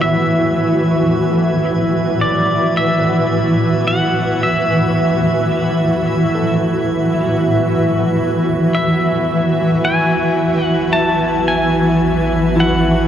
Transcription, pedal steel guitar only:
0.01 1.62 E5 loud
2.21 2.78 D5 medium
2.77 3.87 E5 loud
3.87 4.43 F#5 medium
4.43 6.56 E5 medium
8.75 9.84 E5 medium
9.85 10.63 G#5 medium
10.63 10.92 F#5 medium
10.93 11.48 A5 medium
11.48 12.60 G#5 medium
12.60 13.08 F#5 medium

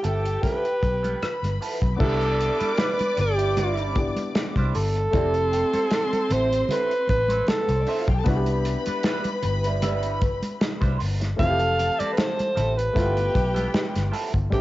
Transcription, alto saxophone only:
0.05 0.43 A4 medium
0.44 1.57 B4 medium
2.00 2.75 A4 loud
2.73 2.81 A#4 medium
2.79 3.18 B4 loud
3.21 3.94 G4 medium
4.75 6.34 A4 loud
6.33 6.65 C5 loud
6.65 6.72 C5 medium
6.71 7.09 B4 loud
7.09 7.46 B4 loud
7.49 8.05 A4 medium
11.39 12.01 F5 loud
12.00 12.11 D5 medium
12.13 12.19 B4 medium
12.17 12.79 C5 loud
12.77 14.13 B4 medium
14.53 14.61 G4 medium

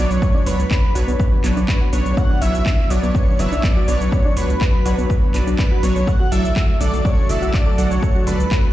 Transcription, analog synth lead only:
0.00 0.12 D5 loud
0.10 0.48 C#5 medium
0.46 1.44 B4 medium
1.68 1.79 B4 medium
1.93 2.19 C#5 loud
2.17 2.41 F#5 loud
2.42 2.92 E5 loud
2.90 3.16 D5 loud
3.15 3.41 C#5 loud
3.39 3.65 E5 loud
3.63 4.02 D5 medium
4.00 4.38 C#5 medium
4.37 5.34 B4 medium
5.59 5.85 B4 medium
5.83 6.09 C#5 loud
6.07 6.31 F#5 loud
6.32 6.77 E5 loud
6.81 7.03 D5 loud
7.05 7.31 C#5 loud
7.29 7.55 E5 loud
7.54 7.90 D5 loud
7.91 8.24 C#5 medium
8.27 8.73 B4 medium

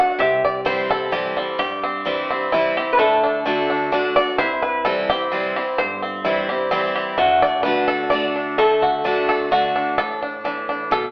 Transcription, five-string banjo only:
0.00 0.18 F#5 loud
0.20 0.44 E5 loud
0.45 0.66 D5 medium
0.66 0.91 C5 medium
0.91 1.55 A4 loud
1.12 1.58 G4 medium
1.37 2.01 G3 medium
1.59 2.73 G4 medium
1.83 2.29 C4 medium
2.06 2.72 G3 medium
2.30 2.95 C4 medium
2.52 2.99 E4 medium
2.77 2.99 G4 medium
2.99 3.44 A3 medium
3.23 3.69 D4 medium
3.46 4.12 A3 medium
3.70 3.91 D4 medium
3.92 4.16 D4 medium
4.16 4.37 D5 loud
4.38 4.62 C5 loud
4.62 4.86 B4 medium
4.85 5.10 A4 medium
5.10 5.55 G4 loud
5.32 5.98 C4 medium
5.56 6.21 G4 medium
5.78 6.24 C5 loud
6.02 6.67 C4 medium
6.25 6.91 E4 medium
6.49 6.94 G4 medium
6.71 7.18 C4 medium
6.96 7.18 G4 medium
7.18 7.84 A3 medium
7.42 7.63 D5 loud
7.63 7.89 B4 loud
7.88 8.11 A4 medium
8.10 8.33 D5 loud
8.36 8.58 D4 medium
8.58 9.98 A3 medium
8.82 9.28 F#4 medium
9.05 9.71 D4 medium
9.29 9.51 A4 medium
9.52 9.95 F#4 medium
9.76 10.21 D4 medium
9.98 10.22 A4 loud
10.22 10.44 D4 medium
10.45 10.68 D4 medium
10.69 11.11 D4 medium
10.92 11.11 A4 loud

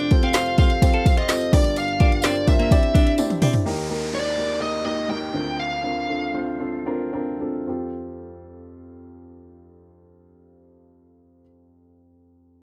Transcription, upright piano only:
0.00 1.49 F1 medium
0.00 1.49 F2 medium
0.00 0.11 C4 medium
0.00 0.11 F4 medium
0.00 0.11 G4 medium
0.00 0.12 A4 medium
0.00 0.12 C5 medium
0.11 0.31 C4 medium
0.11 0.31 F4 medium
0.11 0.31 G4 medium
0.11 0.31 A4 medium
0.11 0.31 C5 loud
0.34 0.54 C4 medium
0.34 0.54 F4 medium
0.34 0.55 G4 medium
0.34 0.55 A4 medium
0.34 0.55 C5 loud
0.58 0.78 C4 medium
0.58 0.78 F4 medium
0.58 0.78 G4 medium
0.58 0.78 A4 medium
0.58 0.78 C5 medium
0.82 1.02 C4 loud
0.82 1.02 F4 medium
0.82 1.02 G4 medium
0.82 1.02 A4 medium
0.82 1.02 C5 loud
1.06 1.25 C4 medium
1.06 1.25 F4 medium
1.06 1.26 G4 medium
1.06 1.26 A4 medium
1.06 1.26 C5 medium
1.29 1.49 C4 medium
1.29 1.49 F4 medium
1.29 1.49 G4 medium
1.29 1.49 A4 medium
1.29 1.49 C5 medium
1.53 2.67 G1 medium
1.53 2.67 G2 medium
1.53 1.92 D4 medium
1.53 1.92 F4 medium
1.53 1.92 G4 medium
1.53 1.92 A#4 medium
1.53 1.93 D5 medium
2.00 2.20 D4 medium
2.00 2.20 F4 medium
2.00 2.20 G4 medium
2.00 2.20 A#4 medium
2.00 2.20 D5 medium
2.23 2.43 D4 medium
2.23 2.43 F4 medium
2.23 2.44 G4 medium
2.23 2.44 A#4 medium
2.23 2.44 C5 medium
2.47 2.67 D4 medium
2.47 2.67 F4 medium
2.47 2.67 G4 medium
2.47 2.67 A#4 medium
2.47 2.67 C5 medium
2.71 3.62 C2 medium
2.71 3.62 C3 medium
2.71 2.91 D4 medium
2.71 2.91 E4 loud
2.71 2.91 G4 loud
2.71 2.91 C5 medium
2.71 2.91 D5 loud
2.94 3.14 D4 medium
2.94 3.14 E4 medium
2.94 3.14 G4 medium
2.94 3.15 C5 medium
2.94 3.15 D5 medium
3.18 3.38 D4 medium
3.18 3.38 E4 medium
3.18 3.38 G4 medium
3.18 3.38 C5 medium
3.18 3.38 D5 medium
3.42 3.62 D4 medium
3.42 3.62 E4 medium
3.42 3.62 G4 medium
3.42 3.62 C5 medium
3.42 3.62 D5 medium
3.65 5.30 D#2 medium
3.65 5.30 D#3 medium
3.65 3.85 A#3 medium
3.65 3.85 D#4 medium
3.65 3.86 G4 medium
3.65 3.86 A#4 loud
3.89 4.09 A#3 medium
3.89 4.09 D#4 medium
3.89 4.09 G4 medium
3.89 4.09 A#4 medium
4.13 4.33 A#3 medium
4.13 4.33 D#4 medium
4.13 4.33 G4 medium
4.13 4.33 C5 medium
4.37 4.57 A#3 medium
4.37 4.57 D#4 medium
4.37 4.57 G4 medium
4.37 4.57 A#4 medium
4.60 4.81 A#3 medium
4.60 4.81 D#4 medium
4.60 4.81 G4 medium
4.60 4.81 A#4 medium
4.85 5.05 A#3 medium
4.85 5.05 D#4 medium
4.85 5.05 G4 medium
4.85 5.05 A#4 medium
5.09 5.29 A#3 medium
5.09 5.29 D#4 medium
5.09 5.29 G4 medium
5.09 5.30 A#4 medium
5.33 7.36 D2 medium
5.33 7.36 D3 medium
5.33 5.75 C4 medium
5.33 5.75 D4 medium
5.33 5.75 F4 medium
5.33 5.75 A#4 medium
5.83 6.04 C4 medium
5.83 6.04 D4 medium
5.83 6.04 F4 medium
5.83 6.05 A#4 medium
6.09 6.30 C4 medium
6.09 6.30 D4 medium
6.09 6.30 F4 medium
6.09 6.30 A4 medium
6.34 6.56 C4 medium
6.34 6.56 D4 medium
6.34 6.56 F4 medium
6.34 6.56 C5 medium
6.60 6.82 C4 medium
6.60 6.82 D4 medium
6.60 6.82 F4 medium
6.60 6.82 A4 medium
6.86 7.08 C4 medium
6.86 7.08 D4 medium
6.86 7.09 F4 medium
6.86 7.09 A#4 medium
7.13 7.35 C4 medium
7.13 7.36 D4 medium
7.13 7.36 F4 medium
7.13 7.36 A#4 medium
7.40 7.63 C4 medium
7.40 7.63 D4 medium
7.40 7.63 F4 medium
7.40 7.63 A4 medium
7.66 11.41 F2 medium
7.66 11.39 C4 medium
7.66 11.40 F4 medium
7.66 11.41 G4 medium
7.66 11.42 A4 medium

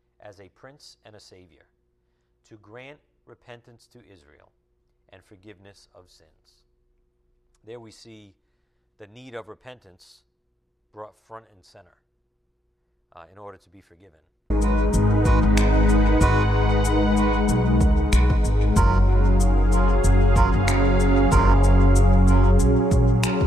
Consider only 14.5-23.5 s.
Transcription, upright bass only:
14.50 14.91 G#1 loud
14.94 15.40 G#1 medium
15.43 16.18 G#1 medium
16.21 17.46 G#1 loud
17.49 17.81 B1 medium
17.81 18.09 C#2 medium
18.12 18.28 B1 medium
18.45 18.73 G#1 medium
18.76 20.01 F#1 loud
20.04 20.50 F#1 medium
20.54 21.29 F#1 medium
21.32 22.57 F#1 loud
22.60 22.75 A#1 medium
22.91 23.20 A#1 medium

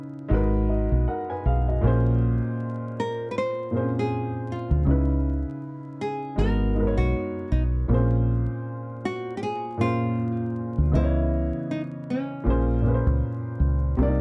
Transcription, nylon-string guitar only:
3.00 3.31 A#4 medium
3.31 3.35 B4 medium
3.38 3.92 C5 loud
3.99 4.52 G#4 medium
4.52 4.85 F4 medium
6.01 6.36 G#4 medium
6.39 6.95 A#4 medium
6.97 7.48 F#4 medium
7.52 7.62 D#4 medium
9.05 9.37 F#4 loud
9.37 9.42 G4 medium
9.43 9.78 G#4 loud
9.81 10.98 F4 loud
10.95 11.71 E4 medium
11.71 11.81 D#4 medium
12.10 13.57 C#4 medium

